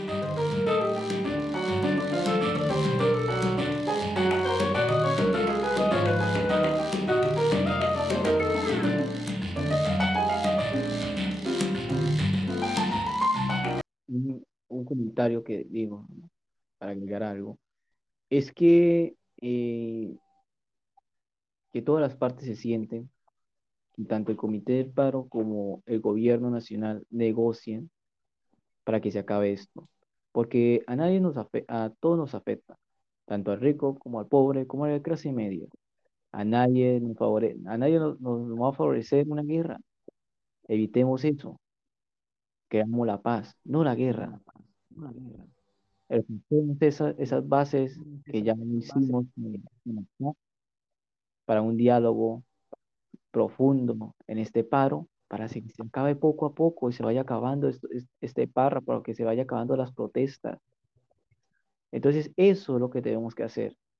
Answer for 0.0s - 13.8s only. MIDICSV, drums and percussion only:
0, 0, Header, 1, 2, 480
1, 0, Start_track
1, 0, Key_signature, -2, "major"
1, 0, Tempo, 291687
1, 1336, Time_signature, 4, 2, 24, 8
1, 22729, End_track
2, 0, Start_track
2, 0, Title_t, "Drums"
2, 133, Note_on_c, 9, 73, 71
2, 297, Note_off_c, 9, 73, 0
2, 370, Note_on_c, 9, 63, 34
2, 370, Note_on_c, 9, 64, 86
2, 379, Note_on_c, 9, 74, 68
2, 535, Note_off_c, 9, 63, 0
2, 535, Note_off_c, 9, 64, 0
2, 544, Note_off_c, 9, 74, 0
2, 611, Note_on_c, 9, 63, 32
2, 611, Note_on_c, 9, 64, 62
2, 775, Note_off_c, 9, 63, 0
2, 775, Note_off_c, 9, 64, 0
2, 854, Note_on_c, 9, 63, 80
2, 854, Note_on_c, 9, 73, 69
2, 1018, Note_off_c, 9, 73, 0
2, 1019, Note_off_c, 9, 63, 0
2, 1095, Note_on_c, 9, 63, 77
2, 1104, Note_on_c, 9, 73, 71
2, 1259, Note_off_c, 9, 63, 0
2, 1268, Note_off_c, 9, 73, 0
2, 1333, Note_on_c, 9, 63, 30
2, 1340, Note_on_c, 9, 74, 71
2, 1498, Note_off_c, 9, 63, 0
2, 1504, Note_off_c, 9, 74, 0
2, 1576, Note_on_c, 9, 63, 30
2, 1741, Note_off_c, 9, 63, 0
2, 1812, Note_on_c, 9, 63, 94
2, 1815, Note_on_c, 9, 73, 61
2, 1977, Note_off_c, 9, 63, 0
2, 1980, Note_off_c, 9, 73, 0
2, 2059, Note_on_c, 9, 63, 39
2, 2060, Note_on_c, 9, 73, 67
2, 2224, Note_off_c, 9, 63, 0
2, 2224, Note_off_c, 9, 73, 0
2, 2297, Note_on_c, 9, 63, 36
2, 2301, Note_on_c, 9, 74, 63
2, 2461, Note_off_c, 9, 63, 0
2, 2466, Note_off_c, 9, 74, 0
2, 2533, Note_on_c, 9, 63, 34
2, 2697, Note_off_c, 9, 63, 0
2, 2771, Note_on_c, 9, 63, 36
2, 2771, Note_on_c, 9, 73, 73
2, 2935, Note_off_c, 9, 63, 0
2, 2936, Note_off_c, 9, 73, 0
2, 3001, Note_on_c, 9, 63, 83
2, 3018, Note_on_c, 9, 73, 69
2, 3165, Note_off_c, 9, 63, 0
2, 3183, Note_off_c, 9, 73, 0
2, 3231, Note_on_c, 9, 63, 35
2, 3252, Note_on_c, 9, 74, 72
2, 3396, Note_off_c, 9, 63, 0
2, 3417, Note_off_c, 9, 74, 0
2, 3478, Note_on_c, 9, 63, 32
2, 3643, Note_off_c, 9, 63, 0
2, 3717, Note_on_c, 9, 63, 96
2, 3734, Note_on_c, 9, 73, 61
2, 3881, Note_off_c, 9, 63, 0
2, 3898, Note_off_c, 9, 73, 0
2, 3975, Note_on_c, 9, 73, 76
2, 4140, Note_off_c, 9, 73, 0
2, 4199, Note_on_c, 9, 63, 38
2, 4199, Note_on_c, 9, 64, 81
2, 4208, Note_on_c, 9, 74, 72
2, 4363, Note_off_c, 9, 63, 0
2, 4363, Note_off_c, 9, 64, 0
2, 4372, Note_off_c, 9, 74, 0
2, 4435, Note_on_c, 9, 63, 33
2, 4435, Note_on_c, 9, 64, 69
2, 4600, Note_off_c, 9, 63, 0
2, 4600, Note_off_c, 9, 64, 0
2, 4685, Note_on_c, 9, 63, 85
2, 4695, Note_on_c, 9, 73, 65
2, 4849, Note_off_c, 9, 63, 0
2, 4860, Note_off_c, 9, 73, 0
2, 4919, Note_on_c, 9, 63, 79
2, 4929, Note_on_c, 9, 73, 67
2, 5083, Note_off_c, 9, 63, 0
2, 5094, Note_off_c, 9, 73, 0
2, 5163, Note_on_c, 9, 63, 35
2, 5172, Note_on_c, 9, 74, 67
2, 5327, Note_off_c, 9, 63, 0
2, 5336, Note_off_c, 9, 74, 0
2, 5404, Note_on_c, 9, 63, 33
2, 5569, Note_off_c, 9, 63, 0
2, 5635, Note_on_c, 9, 63, 92
2, 5651, Note_on_c, 9, 73, 64
2, 5799, Note_off_c, 9, 63, 0
2, 5816, Note_off_c, 9, 73, 0
2, 5885, Note_on_c, 9, 63, 36
2, 5893, Note_on_c, 9, 73, 80
2, 6049, Note_off_c, 9, 63, 0
2, 6058, Note_off_c, 9, 73, 0
2, 6123, Note_on_c, 9, 74, 70
2, 6126, Note_on_c, 9, 63, 37
2, 6288, Note_off_c, 9, 74, 0
2, 6290, Note_off_c, 9, 63, 0
2, 6370, Note_on_c, 9, 63, 34
2, 6535, Note_off_c, 9, 63, 0
2, 6615, Note_on_c, 9, 63, 34
2, 6616, Note_on_c, 9, 73, 68
2, 6780, Note_off_c, 9, 63, 0
2, 6781, Note_off_c, 9, 73, 0
2, 6847, Note_on_c, 9, 63, 77
2, 6847, Note_on_c, 9, 73, 68
2, 7011, Note_off_c, 9, 63, 0
2, 7012, Note_off_c, 9, 73, 0
2, 7092, Note_on_c, 9, 60, 71
2, 7094, Note_on_c, 9, 74, 75
2, 7098, Note_on_c, 9, 63, 35
2, 7257, Note_off_c, 9, 60, 0
2, 7258, Note_off_c, 9, 74, 0
2, 7263, Note_off_c, 9, 63, 0
2, 7336, Note_on_c, 9, 63, 32
2, 7500, Note_off_c, 9, 63, 0
2, 7565, Note_on_c, 9, 73, 73
2, 7567, Note_on_c, 9, 60, 58
2, 7569, Note_on_c, 9, 63, 91
2, 7729, Note_off_c, 9, 73, 0
2, 7732, Note_off_c, 9, 60, 0
2, 7733, Note_off_c, 9, 63, 0
2, 7805, Note_on_c, 9, 73, 69
2, 7970, Note_off_c, 9, 73, 0
2, 8039, Note_on_c, 9, 63, 34
2, 8039, Note_on_c, 9, 64, 87
2, 8043, Note_on_c, 9, 60, 56
2, 8058, Note_on_c, 9, 74, 69
2, 8204, Note_off_c, 9, 63, 0
2, 8204, Note_off_c, 9, 64, 0
2, 8207, Note_off_c, 9, 60, 0
2, 8222, Note_off_c, 9, 74, 0
2, 8289, Note_on_c, 9, 63, 34
2, 8454, Note_off_c, 9, 63, 0
2, 8525, Note_on_c, 9, 60, 72
2, 8525, Note_on_c, 9, 61, 93
2, 8529, Note_on_c, 9, 63, 81
2, 8536, Note_on_c, 9, 73, 66
2, 8690, Note_off_c, 9, 60, 0
2, 8690, Note_off_c, 9, 61, 0
2, 8694, Note_off_c, 9, 63, 0
2, 8700, Note_off_c, 9, 73, 0
2, 8766, Note_on_c, 9, 63, 79
2, 8774, Note_on_c, 9, 73, 70
2, 8931, Note_off_c, 9, 63, 0
2, 8939, Note_off_c, 9, 73, 0
2, 9005, Note_on_c, 9, 60, 74
2, 9010, Note_on_c, 9, 63, 34
2, 9016, Note_on_c, 9, 74, 75
2, 9169, Note_off_c, 9, 60, 0
2, 9175, Note_off_c, 9, 63, 0
2, 9180, Note_off_c, 9, 74, 0
2, 9254, Note_on_c, 9, 63, 33
2, 9419, Note_off_c, 9, 63, 0
2, 9482, Note_on_c, 9, 60, 54
2, 9493, Note_on_c, 9, 63, 88
2, 9494, Note_on_c, 9, 73, 74
2, 9647, Note_off_c, 9, 60, 0
2, 9658, Note_off_c, 9, 63, 0
2, 9658, Note_off_c, 9, 73, 0
2, 9726, Note_on_c, 9, 60, 35
2, 9726, Note_on_c, 9, 73, 77
2, 9734, Note_on_c, 9, 63, 37
2, 9890, Note_off_c, 9, 73, 0
2, 9891, Note_off_c, 9, 60, 0
2, 9898, Note_off_c, 9, 63, 0
2, 9965, Note_on_c, 9, 74, 72
2, 9967, Note_on_c, 9, 60, 59
2, 9970, Note_on_c, 9, 63, 36
2, 10130, Note_off_c, 9, 74, 0
2, 10132, Note_off_c, 9, 60, 0
2, 10135, Note_off_c, 9, 63, 0
2, 10207, Note_on_c, 9, 60, 37
2, 10213, Note_on_c, 9, 63, 34
2, 10372, Note_off_c, 9, 60, 0
2, 10378, Note_off_c, 9, 63, 0
2, 10449, Note_on_c, 9, 63, 36
2, 10451, Note_on_c, 9, 73, 64
2, 10456, Note_on_c, 9, 60, 71
2, 10456, Note_on_c, 9, 61, 83
2, 10613, Note_off_c, 9, 63, 0
2, 10616, Note_off_c, 9, 73, 0
2, 10620, Note_off_c, 9, 60, 0
2, 10620, Note_off_c, 9, 61, 0
2, 10683, Note_on_c, 9, 73, 73
2, 10684, Note_on_c, 9, 63, 81
2, 10699, Note_on_c, 9, 60, 36
2, 10847, Note_off_c, 9, 73, 0
2, 10849, Note_off_c, 9, 63, 0
2, 10864, Note_off_c, 9, 60, 0
2, 10917, Note_on_c, 9, 74, 78
2, 10929, Note_on_c, 9, 63, 34
2, 10933, Note_on_c, 9, 60, 75
2, 11081, Note_off_c, 9, 74, 0
2, 11094, Note_off_c, 9, 63, 0
2, 11098, Note_off_c, 9, 60, 0
2, 11177, Note_on_c, 9, 63, 31
2, 11341, Note_off_c, 9, 63, 0
2, 11398, Note_on_c, 9, 63, 95
2, 11411, Note_on_c, 9, 73, 70
2, 11418, Note_on_c, 9, 60, 59
2, 11562, Note_off_c, 9, 63, 0
2, 11576, Note_off_c, 9, 73, 0
2, 11583, Note_off_c, 9, 60, 0
2, 11658, Note_on_c, 9, 73, 74
2, 11822, Note_off_c, 9, 73, 0
2, 11893, Note_on_c, 9, 60, 60
2, 11895, Note_on_c, 9, 74, 73
2, 11896, Note_on_c, 9, 63, 39
2, 11896, Note_on_c, 9, 64, 93
2, 12058, Note_off_c, 9, 60, 0
2, 12060, Note_off_c, 9, 74, 0
2, 12061, Note_off_c, 9, 63, 0
2, 12061, Note_off_c, 9, 64, 0
2, 12129, Note_on_c, 9, 63, 34
2, 12294, Note_off_c, 9, 63, 0
2, 12375, Note_on_c, 9, 60, 71
2, 12375, Note_on_c, 9, 61, 91
2, 12378, Note_on_c, 9, 73, 73
2, 12380, Note_on_c, 9, 63, 91
2, 12539, Note_off_c, 9, 60, 0
2, 12539, Note_off_c, 9, 61, 0
2, 12542, Note_off_c, 9, 73, 0
2, 12544, Note_off_c, 9, 63, 0
2, 12613, Note_on_c, 9, 73, 70
2, 12621, Note_on_c, 9, 63, 81
2, 12777, Note_off_c, 9, 73, 0
2, 12786, Note_off_c, 9, 63, 0
2, 12855, Note_on_c, 9, 74, 73
2, 12861, Note_on_c, 9, 60, 75
2, 13020, Note_off_c, 9, 74, 0
2, 13026, Note_off_c, 9, 60, 0
2, 13096, Note_on_c, 9, 63, 31
2, 13261, Note_off_c, 9, 63, 0
2, 13333, Note_on_c, 9, 63, 91
2, 13333, Note_on_c, 9, 73, 67
2, 13335, Note_on_c, 9, 60, 96
2, 13498, Note_off_c, 9, 63, 0
2, 13498, Note_off_c, 9, 73, 0
2, 13500, Note_off_c, 9, 60, 0
2, 13568, Note_on_c, 9, 73, 77
2, 13575, Note_on_c, 9, 60, 87
2, 13581, Note_on_c, 9, 63, 39
2, 13733, Note_off_c, 9, 73, 0
2, 13739, Note_off_c, 9, 60, 0
2, 13746, Note_off_c, 9, 63, 0
2, 13813, Note_on_c, 9, 60, 59
2, 13818, Note_on_c, 9, 63, 38
2, 13824, Note_on_c, 9, 74, 76
2, 13978, Note_off_c, 9, 60, 0
2, 13983, Note_off_c, 9, 63, 0
2, 13989, Note_off_c, 9, 74, 0
2, 14060, Note_on_c, 9, 63, 37
2, 14062, Note_on_c, 9, 61, 86
2, 14225, Note_off_c, 9, 63, 0
2, 14227, Note_off_c, 9, 61, 0
2, 14295, Note_on_c, 9, 63, 38
2, 14304, Note_on_c, 9, 73, 69
2, 14306, Note_on_c, 9, 61, 113
2, 14459, Note_off_c, 9, 63, 0
2, 14468, Note_off_c, 9, 73, 0
2, 14471, Note_off_c, 9, 61, 0
2, 14535, Note_on_c, 9, 63, 83
2, 14547, Note_on_c, 9, 61, 77
2, 14548, Note_on_c, 9, 73, 71
2, 14700, Note_off_c, 9, 63, 0
2, 14711, Note_off_c, 9, 61, 0
2, 14713, Note_off_c, 9, 73, 0
2, 14781, Note_on_c, 9, 63, 31
2, 14787, Note_on_c, 9, 74, 72
2, 14946, Note_off_c, 9, 63, 0
2, 14951, Note_off_c, 9, 74, 0
2, 15015, Note_on_c, 9, 63, 32
2, 15180, Note_off_c, 9, 63, 0
2, 15261, Note_on_c, 9, 63, 92
2, 15264, Note_on_c, 9, 73, 62
2, 15426, Note_off_c, 9, 63, 0
2, 15428, Note_off_c, 9, 73, 0
2, 15505, Note_on_c, 9, 73, 75
2, 15669, Note_off_c, 9, 73, 0
2, 15738, Note_on_c, 9, 74, 73
2, 15747, Note_on_c, 9, 63, 36
2, 15747, Note_on_c, 9, 64, 83
2, 15903, Note_off_c, 9, 74, 0
2, 15912, Note_off_c, 9, 63, 0
2, 15912, Note_off_c, 9, 64, 0
2, 15980, Note_on_c, 9, 63, 33
2, 15980, Note_on_c, 9, 64, 74
2, 16145, Note_off_c, 9, 63, 0
2, 16145, Note_off_c, 9, 64, 0
2, 16216, Note_on_c, 9, 73, 64
2, 16230, Note_on_c, 9, 63, 80
2, 16380, Note_off_c, 9, 73, 0
2, 16395, Note_off_c, 9, 63, 0
2, 16457, Note_on_c, 9, 73, 65
2, 16465, Note_on_c, 9, 63, 83
2, 16621, Note_off_c, 9, 73, 0
2, 16629, Note_off_c, 9, 63, 0
2, 16697, Note_on_c, 9, 74, 72
2, 16700, Note_on_c, 9, 63, 35
2, 16862, Note_off_c, 9, 74, 0
2, 16864, Note_off_c, 9, 63, 0
2, 16939, Note_on_c, 9, 63, 31
2, 17104, Note_off_c, 9, 63, 0
2, 17181, Note_on_c, 9, 73, 62
2, 17182, Note_on_c, 9, 63, 98
2, 17346, Note_off_c, 9, 63, 0
2, 17346, Note_off_c, 9, 73, 0
2, 17419, Note_on_c, 9, 63, 36
2, 17430, Note_on_c, 9, 73, 71
2, 17584, Note_off_c, 9, 63, 0
2, 17594, Note_off_c, 9, 73, 0
2, 17663, Note_on_c, 9, 63, 37
2, 17664, Note_on_c, 9, 74, 68
2, 17827, Note_off_c, 9, 63, 0
2, 17829, Note_off_c, 9, 74, 0
2, 17900, Note_on_c, 9, 63, 31
2, 18065, Note_off_c, 9, 63, 0
2, 18141, Note_on_c, 9, 73, 66
2, 18144, Note_on_c, 9, 63, 35
2, 18306, Note_off_c, 9, 73, 0
2, 18308, Note_off_c, 9, 63, 0
2, 18373, Note_on_c, 9, 73, 71
2, 18379, Note_on_c, 9, 63, 82
2, 18538, Note_off_c, 9, 73, 0
2, 18544, Note_off_c, 9, 63, 0
2, 18616, Note_on_c, 9, 74, 69
2, 18625, Note_on_c, 9, 63, 33
2, 18781, Note_off_c, 9, 74, 0
2, 18789, Note_off_c, 9, 63, 0
2, 18860, Note_on_c, 9, 63, 33
2, 19024, Note_off_c, 9, 63, 0
2, 19090, Note_on_c, 9, 73, 70
2, 19100, Note_on_c, 9, 63, 96
2, 19255, Note_off_c, 9, 73, 0
2, 19265, Note_off_c, 9, 63, 0
2, 19338, Note_on_c, 9, 73, 79
2, 19502, Note_off_c, 9, 73, 0
2, 19575, Note_on_c, 9, 74, 72
2, 19583, Note_on_c, 9, 63, 38
2, 19583, Note_on_c, 9, 64, 84
2, 19740, Note_off_c, 9, 74, 0
2, 19747, Note_off_c, 9, 63, 0
2, 19747, Note_off_c, 9, 64, 0
2, 19813, Note_on_c, 9, 63, 37
2, 19813, Note_on_c, 9, 64, 71
2, 19977, Note_off_c, 9, 63, 0
2, 19977, Note_off_c, 9, 64, 0
2, 20052, Note_on_c, 9, 73, 73
2, 20063, Note_on_c, 9, 63, 89
2, 20217, Note_off_c, 9, 73, 0
2, 20227, Note_off_c, 9, 63, 0
2, 20293, Note_on_c, 9, 73, 69
2, 20297, Note_on_c, 9, 63, 81
2, 20458, Note_off_c, 9, 73, 0
2, 20462, Note_off_c, 9, 63, 0
2, 20531, Note_on_c, 9, 74, 73
2, 20545, Note_on_c, 9, 63, 34
2, 20695, Note_off_c, 9, 74, 0
2, 20710, Note_off_c, 9, 63, 0
2, 20776, Note_on_c, 9, 63, 34
2, 20940, Note_off_c, 9, 63, 0
2, 21012, Note_on_c, 9, 63, 93
2, 21023, Note_on_c, 9, 73, 69
2, 21177, Note_off_c, 9, 63, 0
2, 21187, Note_off_c, 9, 73, 0
2, 21253, Note_on_c, 9, 63, 38
2, 21265, Note_on_c, 9, 73, 75
2, 21418, Note_off_c, 9, 63, 0
2, 21430, Note_off_c, 9, 73, 0
2, 21499, Note_on_c, 9, 63, 36
2, 21500, Note_on_c, 9, 74, 71
2, 21663, Note_off_c, 9, 63, 0
2, 21665, Note_off_c, 9, 74, 0
2, 21741, Note_on_c, 9, 63, 35
2, 21905, Note_off_c, 9, 63, 0
2, 21983, Note_on_c, 9, 63, 33
2, 21984, Note_on_c, 9, 73, 64
2, 22147, Note_off_c, 9, 63, 0
2, 22149, Note_off_c, 9, 73, 0
2, 22214, Note_on_c, 9, 63, 81
2, 22215, Note_on_c, 9, 73, 76
2, 22379, Note_off_c, 9, 63, 0
2, 22380, Note_off_c, 9, 73, 0
2, 22456, Note_on_c, 9, 60, 69
2, 22460, Note_on_c, 9, 63, 33
2, 22461, Note_on_c, 9, 74, 73
2, 22620, Note_off_c, 9, 60, 0
2, 22625, Note_off_c, 9, 63, 0
2, 22626, Note_off_c, 9, 74, 0
2, 22729, End_track
0, 0, End_of_file